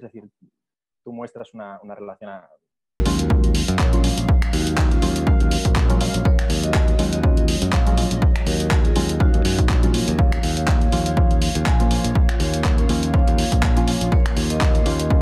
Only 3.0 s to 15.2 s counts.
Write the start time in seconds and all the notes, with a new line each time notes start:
Already playing: F#3 G#3 C#5 F5, impact
3.05 D#2 F#3 G#3 C#4 F4, open hi-hat
3.19 F#4 A#4, closed hi-hat
3.30 F#3 G#3 C#4 F4, kick
3.44 closed hi-hat
3.55 open hi-hat
3.68 F#2, closed hi-hat
3.79 A#1 A#4 C#5, kick, clap
3.93 F#3 G#3 C#4 F4, closed hi-hat
4.04 F#3 G#3 C#4 F4, open hi-hat
4.18 A#1, closed hi-hat
4.28 kick
4.42 finger snap, closed hi-hat
4.53 D#2 D#4 F#4, open hi-hat
4.67 closed hi-hat
4.77 kick, clap
4.91 C#4 F4, closed hi-hat
5.02 D#2 F#3 G#3 C#4 F4, open hi-hat
5.16 closed hi-hat
5.27 F#3 G#3 C#4 F#4 A#4 F5, kick
5.40 D#2, closed hi-hat
5.51 open hi-hat
5.65 A#1, kick, closed hi-hat
5.76 kick, clap
5.90 F#3 G#3 C#4 F4, closed hi-hat
6.01 F#3 G#3 C#4 F5, open hi-hat
6.14 A#1, closed hi-hat
6.25 A#4 C#5 D#5, kick
6.39 finger snap, closed hi-hat
6.50 D#2, open hi-hat
6.63 F#4 D#5, closed hi-hat
6.74 kick, clap
6.88 closed hi-hat
6.99 D#2 F#3 G#3 C#4 F4, open hi-hat
7.12 F#4 D#5, closed hi-hat
7.24 F#3 G#3 C#4 F4, kick
7.37 closed hi-hat
7.48 open hi-hat
7.62 F#2, closed hi-hat
7.73 A#1 C#5 F5, kick, clap
7.86 F#3 G#3 C#4 F4, closed hi-hat
7.97 F#3 G#3 C#4 F4, open hi-hat
8.11 A#1, closed hi-hat
8.22 kick
8.36 finger snap, closed hi-hat
8.46 D#2 F#4 A#4, open hi-hat
8.60 closed hi-hat
8.71 kick, clap
8.85 F4 G#4, closed hi-hat
8.96 D#2 F#3 G#3 C#4 F4, open hi-hat
9.09 closed hi-hat
9.20 F#3 G#3 C#4 D#4 F#4 F5, kick
9.34 D#2, closed hi-hat
9.45 F#2, open hi-hat
9.58 A#1, kick, closed hi-hat
9.69 kick, clap
9.83 F#3 G#3 C#4 F4, closed hi-hat
9.94 F3 A#3 C#4 F4, open hi-hat
10.08 D#2, closed hi-hat
10.19 A#3 F4 C#5 F5, kick
10.32 finger snap, closed hi-hat
10.43 D#2, open hi-hat
10.57 C#5 F5, closed hi-hat
10.68 kick, clap
10.81 closed hi-hat
10.92 D#2 F3 A#3 C#4 F4, open hi-hat
11.06 C#5 F5, closed hi-hat
11.17 F3 A#3 C#4 F4, kick
11.31 closed hi-hat
11.42 open hi-hat
11.55 D#2, closed hi-hat
11.66 A#1 F5 G#5, kick, clap
11.80 F3 A#3 C#4 F4, closed hi-hat
11.91 F3 A#3 C#4 F4, open hi-hat
12.04 A#1, closed hi-hat
12.15 kick
12.29 finger snap, closed hi-hat
12.40 D#2 A#4 C#5, open hi-hat
12.54 closed hi-hat
12.64 kick, clap
12.78 C#4 A#4, closed hi-hat
12.89 D#2 F3 A#3 C#4 F4, open hi-hat
13.03 closed hi-hat
13.14 F3 A#3 C#4 F4 C#5 F5, kick
13.27 D#2, closed hi-hat
13.38 open hi-hat
13.52 A#1, kick, closed hi-hat
13.63 kick, clap
13.77 F3 A#3 C#4 F4, closed hi-hat
13.87 F3 A#3 C#4 F4, open hi-hat
14.01 A#1, closed hi-hat
14.12 A#4 C#5, kick
14.26 finger snap, closed hi-hat
14.37 D#2, open hi-hat
14.50 A#4 D#5, closed hi-hat
14.61 kick, clap
14.75 closed hi-hat
14.86 D#2 F3 A#3 C#4 F4, open hi-hat
14.99 A#4 D#5, closed hi-hat
15.10 F3 A#3 C#4 F4, kick